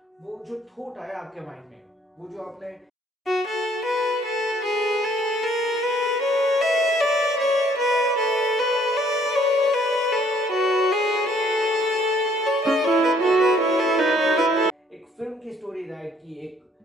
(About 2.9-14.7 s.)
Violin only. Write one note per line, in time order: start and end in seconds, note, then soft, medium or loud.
3.27 3.45 F#4 medium
3.47 3.84 A4 medium
3.85 4.24 B4 medium
4.25 4.64 A4 medium
4.65 5.06 G#4 medium
5.04 5.45 A4 medium
5.44 5.84 A#4 medium
5.83 6.22 B4 medium
6.22 6.63 C#5 medium
6.61 7.02 E5 medium
7.00 7.39 D5 medium
7.40 7.78 C#5 medium
7.79 8.17 B4 medium
8.19 8.60 A4 medium
8.59 8.98 B4 medium
8.97 9.37 D5 medium
9.35 9.75 C#5 medium
9.74 10.14 B4 medium
10.12 10.51 A4 medium
10.52 10.94 F#4 medium
10.92 11.30 G#4 medium
11.31 12.48 A4 medium
12.47 12.64 C#5 medium
12.65 12.86 D#5 soft
12.84 13.03 C#5 medium
13.04 13.11 B4 medium
13.22 13.40 A4 medium
13.41 13.59 B4 soft
13.60 13.81 C#5 medium
13.79 14.01 A4 medium
13.99 14.18 B4 medium
14.18 14.37 C#5 medium
14.38 14.46 B4 medium
14.57 14.70 A4 medium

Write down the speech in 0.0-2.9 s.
वो जो थॉट आया आपके माइंड में, वो जो आपने